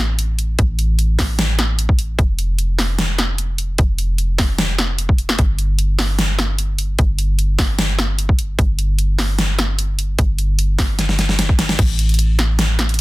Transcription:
Already playing: A1
0.19 closed hi-hat
0.39 closed hi-hat
0.59 A1, kick, closed hi-hat
0.79 closed hi-hat
0.99 closed hi-hat
1.19 kick, snare, open hi-hat
1.39 snare, closed hi-hat
1.59 snare, closed hi-hat
1.79 closed hi-hat
1.89 kick
1.99 closed hi-hat
2.19 F1, kick, closed hi-hat
2.39 closed hi-hat
2.59 closed hi-hat
2.79 snare, open hi-hat
2.99 snare, closed hi-hat
3.19 snare, closed hi-hat
3.38 closed hi-hat
3.58 closed hi-hat
3.78 F1, kick, closed hi-hat
3.98 closed hi-hat
4.18 closed hi-hat
4.38 kick, snare, open hi-hat
4.58 snare, closed hi-hat
4.78 snare, closed hi-hat
4.98 closed hi-hat
5.09 kick
5.18 closed hi-hat
5.29 snare
5.39 G1, kick, closed hi-hat
5.59 closed hi-hat
5.79 closed hi-hat
5.99 snare, open hi-hat
6.19 snare, closed hi-hat
6.39 snare, closed hi-hat
6.59 closed hi-hat
6.79 closed hi-hat
6.99 G1, kick, closed hi-hat
7.19 closed hi-hat
7.39 closed hi-hat
7.59 kick, snare, open hi-hat
7.79 snare, closed hi-hat
7.99 snare, closed hi-hat
8.19 closed hi-hat
8.29 kick
8.39 closed hi-hat
8.59 G1, kick, closed hi-hat
8.79 closed hi-hat
8.99 closed hi-hat
9.19 snare, open hi-hat
9.39 snare, closed hi-hat
9.59 snare, closed hi-hat
9.79 closed hi-hat
9.99 closed hi-hat
10.19 G1, kick, closed hi-hat
10.39 closed hi-hat
10.59 closed hi-hat
10.79 kick, snare, open hi-hat
10.99 snare, closed hi-hat
11.09 snare
11.19 snare, closed hi-hat
11.29 snare
11.39 snare, closed hi-hat
11.49 kick
11.59 snare, closed hi-hat
11.69 snare
11.79 A1, kick, closed hi-hat, crash
11.99 closed hi-hat
12.09 closed hi-hat
12.14 closed hi-hat
12.19 closed hi-hat
12.39 snare, closed hi-hat
12.59 snare, closed hi-hat
12.79 snare, closed hi-hat
12.89 closed hi-hat
12.94 closed hi-hat

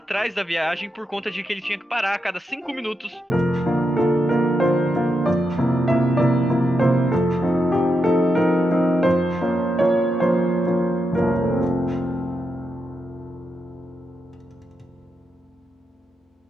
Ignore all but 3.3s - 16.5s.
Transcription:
3.32 F2 A#4
3.66 D3 A#3 F4
3.97 D3 A#3 F4 A4
4.29 D3 A#3 F4 A#4
4.60 D3 A#3 F4 C5
4.95 D3 A#3 F4
5.26 F2 D5
5.58 C3 A#3 E4
5.88 C3 A#3 E4 E5
6.17 C3 A#3 E4 D5
6.50 C3 A#3 E4
6.79 C3 A#3 E4 C5
7.12 F2 A4
7.42 F3 C4 D#4
7.72 F3 C4 D#4 G4
8.04 F3 C4 D#4 A4
8.35 F3 C4 D#4 A#4
8.71 F3 C4 D#4
9.03 F2 C5
9.41 F3 A#3 C#4
9.79 F3 A#3 C#4 C#5
10.20 F3 A#3 C#4 C5
10.67 F3 A#3 C#4
11.12 F1 A#4
11.17 F3 A#3 C#4
11.22 C2
11.32 F3
11.42 A3
11.51 C4
11.60 F4

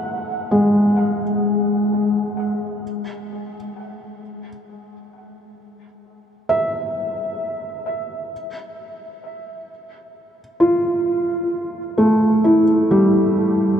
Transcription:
Already playing: A3 E5 F#5
0.51 G#3
6.49 E5
10.60 F4
11.98 A3
12.44 E4
12.91 G3

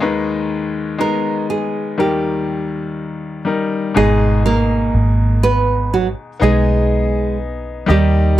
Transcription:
0.00 D#2 D#3 G#3 D#4 B4
0.99 G#3 B3 D#4 A#4
1.50 G#4
1.98 D#2 D#3 G3 D#4 G4 A#4
3.45 G3 D#4 A#4
3.94 G#1 G#2 B2 G#3 D#4 G#4 D#5
4.46 A#3 A#4
4.94 G#1
5.43 B3 B4
5.94 F#3 F#4
6.40 B1 G#3 B3 D#4 G#4 D#5
7.86 D#2 D#3 G3 D#4 G4 D#5

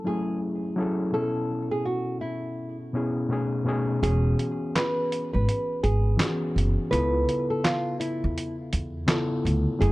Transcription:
Already playing: F#3 A3 C#4 E4 G#4
0.04 F#3 A3 C#4 E4 G#4
0.76 F#3 C#4 E4 G#4 A4
1.12 B2 B3 C#4 E4 G#4 A4
1.22 A4
1.71 G#4
1.85 F#4
2.21 E4
2.93 B2 B3 C#4 E4 G#4
3.29 B2 A3 C#4 D#4 G#4
3.65 B2 A3 C#4 D#4
3.69 G#4
4.03 E1 E3 B3 C#4 F#4 G#4, closed hi-hat
4.39 closed hi-hat
4.76 B4, snare, clap, closed hi-hat
5.12 closed hi-hat
5.33 G#1 B4
5.49 closed hi-hat
5.83 G#1 G#4, closed hi-hat
6.17 E3 B3 C#4 F#4 G#4, snare, clap
6.21 closed hi-hat
6.56 F#1, closed hi-hat
6.90 C#2 C#3 B3 E4 F4 A4 B4, closed hi-hat
7.29 closed hi-hat
7.50 A4
7.64 F4, snare, clap, closed hi-hat
8.00 E4, closed hi-hat
8.24 E2
8.38 closed hi-hat
8.73 E2, closed hi-hat
9.07 C#3 B3 E4 F4 A4, snare, clap, closed hi-hat
9.45 D2, closed hi-hat
9.79 F#1 F#3 A3 C#4 E4 G#4, closed hi-hat

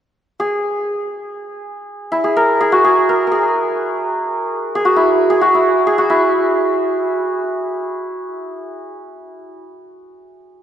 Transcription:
0.40 G#4
2.12 E4
2.24 G#4
2.37 A#4
2.61 G#4
2.72 F#4
2.84 G#4
3.09 A#4
3.27 A#4
3.32 G#4
4.75 G#4
4.85 F#4
4.96 E4
5.30 G#4
5.41 F#4
5.55 E4
5.87 G#4
5.98 F#4
6.10 E4

